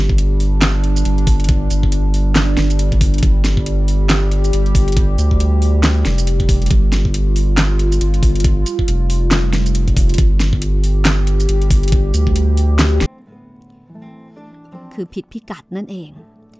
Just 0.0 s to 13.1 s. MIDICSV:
0, 0, Header, 1, 4, 480
1, 0, Start_track
1, 0, Tempo, 434783
1, 1643, Time_signature, 4, 2, 24, 8
1, 14420, End_track
2, 0, Start_track
2, 0, Title_t, "Analog synth pad"
2, 0, Program_c, 0, 89
2, 0, Note_on_c, 0, 55, 78
2, 0, Note_on_c, 0, 62, 81
2, 3562, Note_on_c, 0, 67, 80
2, 3592, Note_off_c, 0, 62, 0
2, 7403, Note_on_c, 0, 65, 80
2, 7430, Note_off_c, 0, 67, 0
2, 11230, Note_off_c, 0, 55, 0
2, 11243, Note_on_c, 0, 55, 81
2, 11243, Note_on_c, 0, 67, 82
2, 11271, Note_off_c, 0, 65, 0
2, 14420, Note_off_c, 0, 55, 0
2, 14420, Note_off_c, 0, 67, 0
2, 14420, End_track
3, 0, Start_track
3, 0, Title_t, "Sub bass"
3, 0, Program_c, 1, 38
3, 0, Note_on_c, 1, 31, 94
3, 1147, Note_off_c, 1, 31, 0
3, 1162, Note_on_c, 1, 31, 99
3, 1867, Note_off_c, 1, 31, 0
3, 1883, Note_on_c, 1, 31, 97
3, 2827, Note_off_c, 1, 31, 0
3, 2843, Note_on_c, 1, 31, 97
3, 3547, Note_off_c, 1, 31, 0
3, 3562, Note_on_c, 1, 31, 95
3, 4986, Note_off_c, 1, 31, 0
3, 5004, Note_on_c, 1, 31, 96
3, 5707, Note_off_c, 1, 31, 0
3, 5721, Note_on_c, 1, 38, 100
3, 6666, Note_off_c, 1, 38, 0
3, 6683, Note_on_c, 1, 29, 100
3, 7387, Note_off_c, 1, 29, 0
3, 7403, Note_on_c, 1, 31, 97
3, 8827, Note_off_c, 1, 31, 0
3, 8844, Note_on_c, 1, 31, 96
3, 9547, Note_off_c, 1, 31, 0
3, 9801, Note_on_c, 1, 29, 98
3, 11226, Note_off_c, 1, 29, 0
3, 11242, Note_on_c, 1, 31, 100
3, 12666, Note_off_c, 1, 31, 0
3, 12682, Note_on_c, 1, 31, 98
3, 13387, Note_off_c, 1, 31, 0
3, 13403, Note_on_c, 1, 38, 100
3, 14347, Note_off_c, 1, 38, 0
3, 14361, Note_on_c, 1, 29, 99
3, 14420, Note_off_c, 1, 29, 0
3, 14420, End_track
4, 0, Start_track
4, 0, Title_t, "Drums"
4, 104, Note_on_c, 9, 36, 66
4, 202, Note_on_c, 9, 42, 80
4, 215, Note_off_c, 9, 36, 0
4, 312, Note_off_c, 9, 42, 0
4, 443, Note_on_c, 9, 46, 59
4, 553, Note_off_c, 9, 46, 0
4, 683, Note_on_c, 9, 38, 126
4, 683, Note_on_c, 9, 39, 93
4, 683, Note_on_c, 9, 42, 77
4, 793, Note_off_c, 9, 38, 0
4, 793, Note_off_c, 9, 39, 0
4, 793, Note_off_c, 9, 42, 0
4, 923, Note_on_c, 9, 42, 50
4, 1034, Note_off_c, 9, 42, 0
4, 1064, Note_on_c, 9, 42, 36
4, 1064, Note_on_c, 9, 82, 54
4, 1162, Note_off_c, 9, 42, 0
4, 1162, Note_on_c, 9, 42, 75
4, 1175, Note_off_c, 9, 82, 0
4, 1272, Note_off_c, 9, 42, 0
4, 1304, Note_on_c, 9, 42, 36
4, 1402, Note_on_c, 9, 46, 87
4, 1403, Note_on_c, 9, 36, 110
4, 1414, Note_off_c, 9, 42, 0
4, 1512, Note_off_c, 9, 46, 0
4, 1513, Note_off_c, 9, 36, 0
4, 1542, Note_on_c, 9, 42, 49
4, 1592, Note_off_c, 9, 42, 0
4, 1592, Note_on_c, 9, 42, 62
4, 1641, Note_off_c, 9, 42, 0
4, 1641, Note_on_c, 9, 42, 71
4, 1643, Note_on_c, 9, 36, 126
4, 1752, Note_off_c, 9, 42, 0
4, 1753, Note_off_c, 9, 36, 0
4, 1882, Note_on_c, 9, 42, 50
4, 1882, Note_on_c, 9, 82, 55
4, 1992, Note_off_c, 9, 42, 0
4, 1992, Note_off_c, 9, 82, 0
4, 2024, Note_on_c, 9, 36, 63
4, 2120, Note_on_c, 9, 42, 77
4, 2135, Note_off_c, 9, 36, 0
4, 2231, Note_off_c, 9, 42, 0
4, 2361, Note_on_c, 9, 46, 61
4, 2472, Note_off_c, 9, 46, 0
4, 2602, Note_on_c, 9, 38, 121
4, 2602, Note_on_c, 9, 39, 87
4, 2602, Note_on_c, 9, 42, 75
4, 2712, Note_off_c, 9, 38, 0
4, 2712, Note_off_c, 9, 39, 0
4, 2712, Note_off_c, 9, 42, 0
4, 2841, Note_on_c, 9, 38, 64
4, 2841, Note_on_c, 9, 42, 51
4, 2951, Note_off_c, 9, 38, 0
4, 2951, Note_off_c, 9, 42, 0
4, 2983, Note_on_c, 9, 42, 35
4, 2983, Note_on_c, 9, 82, 55
4, 3082, Note_off_c, 9, 42, 0
4, 3082, Note_on_c, 9, 42, 74
4, 3093, Note_off_c, 9, 82, 0
4, 3192, Note_off_c, 9, 42, 0
4, 3223, Note_on_c, 9, 42, 35
4, 3224, Note_on_c, 9, 36, 64
4, 3322, Note_on_c, 9, 46, 89
4, 3323, Note_off_c, 9, 36, 0
4, 3323, Note_on_c, 9, 36, 107
4, 3334, Note_off_c, 9, 42, 0
4, 3433, Note_off_c, 9, 36, 0
4, 3433, Note_off_c, 9, 46, 0
4, 3465, Note_on_c, 9, 42, 47
4, 3513, Note_off_c, 9, 42, 0
4, 3513, Note_on_c, 9, 42, 62
4, 3563, Note_off_c, 9, 42, 0
4, 3563, Note_on_c, 9, 36, 121
4, 3563, Note_on_c, 9, 42, 73
4, 3673, Note_off_c, 9, 36, 0
4, 3673, Note_off_c, 9, 42, 0
4, 3803, Note_on_c, 9, 38, 62
4, 3803, Note_on_c, 9, 42, 50
4, 3803, Note_on_c, 9, 82, 56
4, 3913, Note_off_c, 9, 38, 0
4, 3913, Note_off_c, 9, 42, 0
4, 3913, Note_off_c, 9, 82, 0
4, 3944, Note_on_c, 9, 36, 63
4, 4044, Note_on_c, 9, 42, 74
4, 4054, Note_off_c, 9, 36, 0
4, 4154, Note_off_c, 9, 42, 0
4, 4284, Note_on_c, 9, 46, 62
4, 4394, Note_off_c, 9, 46, 0
4, 4523, Note_on_c, 9, 38, 118
4, 4523, Note_on_c, 9, 39, 87
4, 4523, Note_on_c, 9, 42, 77
4, 4633, Note_off_c, 9, 38, 0
4, 4633, Note_off_c, 9, 39, 0
4, 4633, Note_off_c, 9, 42, 0
4, 4764, Note_on_c, 9, 42, 51
4, 4874, Note_off_c, 9, 42, 0
4, 4905, Note_on_c, 9, 42, 35
4, 4905, Note_on_c, 9, 82, 54
4, 5004, Note_off_c, 9, 42, 0
4, 5004, Note_on_c, 9, 42, 75
4, 5015, Note_off_c, 9, 82, 0
4, 5114, Note_off_c, 9, 42, 0
4, 5145, Note_on_c, 9, 42, 35
4, 5243, Note_on_c, 9, 36, 107
4, 5244, Note_on_c, 9, 46, 94
4, 5256, Note_off_c, 9, 42, 0
4, 5353, Note_off_c, 9, 36, 0
4, 5355, Note_off_c, 9, 46, 0
4, 5385, Note_on_c, 9, 42, 47
4, 5434, Note_off_c, 9, 42, 0
4, 5434, Note_on_c, 9, 42, 62
4, 5483, Note_on_c, 9, 36, 117
4, 5484, Note_off_c, 9, 42, 0
4, 5484, Note_on_c, 9, 42, 77
4, 5593, Note_off_c, 9, 36, 0
4, 5594, Note_off_c, 9, 42, 0
4, 5723, Note_on_c, 9, 42, 52
4, 5723, Note_on_c, 9, 82, 54
4, 5834, Note_off_c, 9, 42, 0
4, 5834, Note_off_c, 9, 82, 0
4, 5864, Note_on_c, 9, 36, 59
4, 5964, Note_on_c, 9, 42, 80
4, 5975, Note_off_c, 9, 36, 0
4, 6074, Note_off_c, 9, 42, 0
4, 6203, Note_on_c, 9, 46, 65
4, 6313, Note_off_c, 9, 46, 0
4, 6443, Note_on_c, 9, 38, 118
4, 6443, Note_on_c, 9, 39, 87
4, 6443, Note_on_c, 9, 42, 80
4, 6553, Note_off_c, 9, 38, 0
4, 6553, Note_off_c, 9, 39, 0
4, 6553, Note_off_c, 9, 42, 0
4, 6683, Note_on_c, 9, 38, 59
4, 6683, Note_on_c, 9, 42, 52
4, 6794, Note_off_c, 9, 38, 0
4, 6794, Note_off_c, 9, 42, 0
4, 6824, Note_on_c, 9, 42, 37
4, 6824, Note_on_c, 9, 82, 53
4, 6924, Note_off_c, 9, 42, 0
4, 6924, Note_on_c, 9, 42, 77
4, 6935, Note_off_c, 9, 82, 0
4, 7034, Note_off_c, 9, 42, 0
4, 7064, Note_on_c, 9, 36, 60
4, 7066, Note_on_c, 9, 42, 37
4, 7163, Note_off_c, 9, 36, 0
4, 7163, Note_on_c, 9, 36, 104
4, 7164, Note_on_c, 9, 46, 93
4, 7176, Note_off_c, 9, 42, 0
4, 7273, Note_off_c, 9, 36, 0
4, 7275, Note_off_c, 9, 46, 0
4, 7305, Note_on_c, 9, 42, 49
4, 7355, Note_off_c, 9, 42, 0
4, 7355, Note_on_c, 9, 42, 64
4, 7403, Note_on_c, 9, 36, 116
4, 7405, Note_off_c, 9, 42, 0
4, 7405, Note_on_c, 9, 42, 77
4, 7513, Note_off_c, 9, 36, 0
4, 7515, Note_off_c, 9, 42, 0
4, 7644, Note_on_c, 9, 38, 59
4, 7644, Note_on_c, 9, 42, 56
4, 7644, Note_on_c, 9, 82, 51
4, 7755, Note_off_c, 9, 38, 0
4, 7755, Note_off_c, 9, 42, 0
4, 7755, Note_off_c, 9, 82, 0
4, 7784, Note_on_c, 9, 36, 59
4, 7884, Note_on_c, 9, 42, 84
4, 7895, Note_off_c, 9, 36, 0
4, 7994, Note_off_c, 9, 42, 0
4, 8124, Note_on_c, 9, 46, 64
4, 8234, Note_off_c, 9, 46, 0
4, 8364, Note_on_c, 9, 38, 116
4, 8364, Note_on_c, 9, 39, 88
4, 8364, Note_on_c, 9, 42, 82
4, 8475, Note_off_c, 9, 38, 0
4, 8475, Note_off_c, 9, 39, 0
4, 8475, Note_off_c, 9, 42, 0
4, 8604, Note_on_c, 9, 42, 54
4, 8714, Note_off_c, 9, 42, 0
4, 8745, Note_on_c, 9, 42, 38
4, 8745, Note_on_c, 9, 82, 52
4, 8843, Note_off_c, 9, 42, 0
4, 8843, Note_on_c, 9, 42, 80
4, 8856, Note_off_c, 9, 82, 0
4, 8954, Note_off_c, 9, 42, 0
4, 8985, Note_on_c, 9, 42, 37
4, 9083, Note_on_c, 9, 36, 102
4, 9084, Note_on_c, 9, 46, 99
4, 9095, Note_off_c, 9, 42, 0
4, 9193, Note_off_c, 9, 36, 0
4, 9195, Note_off_c, 9, 46, 0
4, 9224, Note_on_c, 9, 42, 51
4, 9274, Note_off_c, 9, 42, 0
4, 9274, Note_on_c, 9, 42, 65
4, 9323, Note_off_c, 9, 42, 0
4, 9323, Note_on_c, 9, 36, 117
4, 9323, Note_on_c, 9, 42, 82
4, 9433, Note_off_c, 9, 36, 0
4, 9433, Note_off_c, 9, 42, 0
4, 9563, Note_on_c, 9, 42, 57
4, 9563, Note_on_c, 9, 82, 50
4, 9673, Note_off_c, 9, 42, 0
4, 9673, Note_off_c, 9, 82, 0
4, 9704, Note_on_c, 9, 36, 59
4, 9803, Note_on_c, 9, 42, 83
4, 9814, Note_off_c, 9, 36, 0
4, 9914, Note_off_c, 9, 42, 0
4, 10044, Note_on_c, 9, 46, 66
4, 10155, Note_off_c, 9, 46, 0
4, 10282, Note_on_c, 9, 38, 115
4, 10282, Note_on_c, 9, 39, 91
4, 10282, Note_on_c, 9, 42, 82
4, 10393, Note_off_c, 9, 38, 0
4, 10393, Note_off_c, 9, 39, 0
4, 10393, Note_off_c, 9, 42, 0
4, 10523, Note_on_c, 9, 38, 59
4, 10523, Note_on_c, 9, 42, 54
4, 10634, Note_off_c, 9, 38, 0
4, 10634, Note_off_c, 9, 42, 0
4, 10665, Note_on_c, 9, 42, 39
4, 10665, Note_on_c, 9, 82, 50
4, 10762, Note_off_c, 9, 42, 0
4, 10762, Note_on_c, 9, 42, 84
4, 10775, Note_off_c, 9, 82, 0
4, 10873, Note_off_c, 9, 42, 0
4, 10903, Note_on_c, 9, 36, 59
4, 10905, Note_on_c, 9, 42, 39
4, 11002, Note_off_c, 9, 36, 0
4, 11002, Note_on_c, 9, 36, 105
4, 11003, Note_on_c, 9, 46, 96
4, 11015, Note_off_c, 9, 42, 0
4, 11113, Note_off_c, 9, 36, 0
4, 11113, Note_off_c, 9, 46, 0
4, 11144, Note_on_c, 9, 42, 52
4, 11193, Note_off_c, 9, 42, 0
4, 11193, Note_on_c, 9, 42, 69
4, 11242, Note_off_c, 9, 42, 0
4, 11242, Note_on_c, 9, 36, 123
4, 11242, Note_on_c, 9, 42, 79
4, 11352, Note_off_c, 9, 42, 0
4, 11353, Note_off_c, 9, 36, 0
4, 11482, Note_on_c, 9, 38, 62
4, 11482, Note_on_c, 9, 42, 56
4, 11482, Note_on_c, 9, 82, 51
4, 11592, Note_off_c, 9, 38, 0
4, 11592, Note_off_c, 9, 42, 0
4, 11592, Note_off_c, 9, 82, 0
4, 11623, Note_on_c, 9, 36, 60
4, 11721, Note_on_c, 9, 42, 82
4, 11734, Note_off_c, 9, 36, 0
4, 11832, Note_off_c, 9, 42, 0
4, 11963, Note_on_c, 9, 46, 63
4, 12073, Note_off_c, 9, 46, 0
4, 12203, Note_on_c, 9, 38, 122
4, 12203, Note_on_c, 9, 39, 93
4, 12203, Note_on_c, 9, 42, 85
4, 12313, Note_off_c, 9, 38, 0
4, 12313, Note_off_c, 9, 39, 0
4, 12313, Note_off_c, 9, 42, 0
4, 12443, Note_on_c, 9, 42, 57
4, 12553, Note_off_c, 9, 42, 0
4, 12584, Note_on_c, 9, 42, 38
4, 12584, Note_on_c, 9, 82, 51
4, 12683, Note_off_c, 9, 42, 0
4, 12683, Note_on_c, 9, 42, 84
4, 12695, Note_off_c, 9, 82, 0
4, 12793, Note_off_c, 9, 42, 0
4, 12824, Note_on_c, 9, 42, 39
4, 12923, Note_on_c, 9, 36, 108
4, 12923, Note_on_c, 9, 46, 91
4, 12934, Note_off_c, 9, 42, 0
4, 13033, Note_off_c, 9, 36, 0
4, 13033, Note_off_c, 9, 46, 0
4, 13064, Note_on_c, 9, 42, 52
4, 13113, Note_off_c, 9, 42, 0
4, 13113, Note_on_c, 9, 42, 67
4, 13162, Note_off_c, 9, 42, 0
4, 13162, Note_on_c, 9, 42, 77
4, 13163, Note_on_c, 9, 36, 127
4, 13273, Note_off_c, 9, 36, 0
4, 13273, Note_off_c, 9, 42, 0
4, 13402, Note_on_c, 9, 42, 53
4, 13402, Note_on_c, 9, 82, 53
4, 13512, Note_off_c, 9, 42, 0
4, 13512, Note_off_c, 9, 82, 0
4, 13544, Note_on_c, 9, 36, 65
4, 13641, Note_on_c, 9, 42, 82
4, 13654, Note_off_c, 9, 36, 0
4, 13752, Note_off_c, 9, 42, 0
4, 13881, Note_on_c, 9, 46, 62
4, 13992, Note_off_c, 9, 46, 0
4, 14122, Note_on_c, 9, 38, 123
4, 14122, Note_on_c, 9, 39, 95
4, 14122, Note_on_c, 9, 42, 79
4, 14232, Note_off_c, 9, 38, 0
4, 14232, Note_off_c, 9, 39, 0
4, 14232, Note_off_c, 9, 42, 0
4, 14362, Note_on_c, 9, 38, 66
4, 14362, Note_on_c, 9, 42, 54
4, 14420, Note_off_c, 9, 38, 0
4, 14420, Note_off_c, 9, 42, 0
4, 14420, End_track
0, 0, End_of_file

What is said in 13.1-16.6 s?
คือผิดพิกัดนั่นเอง